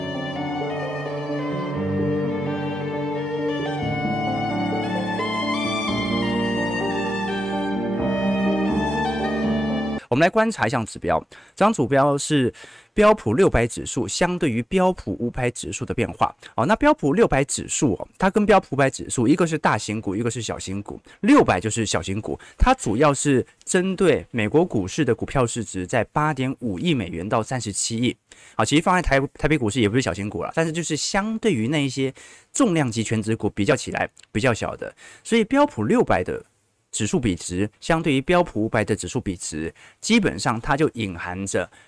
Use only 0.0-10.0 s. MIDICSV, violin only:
0, 0, Header, 1, 2, 480
1, 0, Start_track
1, 0, Key_signature, -2, "minor"
1, 0, Tempo, 693642
1, 1210, Time_signature, 3, 2, 24, 8
1, 2183, Tempo, 667408
1, 3143, Tempo, 691244
1, 4583, Tempo, 708383
1, 6023, Tempo, 761421
1, 6840, End_track
2, 0, Start_track
2, 0, Title_t, "Violin"
2, 0, Program_c, 0, 40
2, 0, Note_on_c, 0, 74, 38
2, 251, Note_on_c, 0, 78, 44
2, 261, Note_off_c, 0, 74, 0
2, 484, Note_on_c, 0, 75, 38
2, 495, Note_off_c, 0, 78, 0
2, 730, Note_on_c, 0, 74, 35
2, 740, Note_off_c, 0, 75, 0
2, 962, Note_on_c, 0, 72, 40
2, 973, Note_off_c, 0, 74, 0
2, 1209, Note_off_c, 0, 72, 0
2, 1211, Note_on_c, 0, 70, 42
2, 1589, Note_on_c, 0, 69, 39
2, 1600, Note_off_c, 0, 70, 0
2, 1703, Note_on_c, 0, 67, 44
2, 1713, Note_off_c, 0, 69, 0
2, 1944, Note_on_c, 0, 69, 42
2, 1954, Note_off_c, 0, 67, 0
2, 2183, Note_on_c, 0, 70, 46
2, 2193, Note_off_c, 0, 69, 0
2, 2420, Note_on_c, 0, 74, 46
2, 2431, Note_off_c, 0, 70, 0
2, 2545, Note_on_c, 0, 79, 45
2, 2556, Note_off_c, 0, 74, 0
2, 2652, Note_off_c, 0, 79, 0
2, 2656, Note_on_c, 0, 78, 53
2, 3384, Note_on_c, 0, 81, 48
2, 3394, Note_off_c, 0, 78, 0
2, 3627, Note_on_c, 0, 84, 55
2, 3638, Note_off_c, 0, 81, 0
2, 3872, Note_on_c, 0, 86, 58
2, 3882, Note_off_c, 0, 84, 0
2, 4105, Note_on_c, 0, 84, 56
2, 4115, Note_off_c, 0, 86, 0
2, 4346, Note_on_c, 0, 82, 58
2, 4356, Note_off_c, 0, 84, 0
2, 4817, Note_on_c, 0, 81, 58
2, 4827, Note_off_c, 0, 82, 0
2, 5066, Note_on_c, 0, 79, 52
2, 5076, Note_off_c, 0, 81, 0
2, 5307, Note_off_c, 0, 79, 0
2, 5537, Note_on_c, 0, 75, 50
2, 5992, Note_off_c, 0, 75, 0
2, 6019, Note_on_c, 0, 81, 65
2, 6250, Note_on_c, 0, 79, 49
2, 6259, Note_off_c, 0, 81, 0
2, 6368, Note_on_c, 0, 75, 45
2, 6378, Note_off_c, 0, 79, 0
2, 6491, Note_on_c, 0, 74, 41
2, 6500, Note_off_c, 0, 75, 0
2, 6840, Note_off_c, 0, 74, 0
2, 6840, End_track
0, 0, End_of_file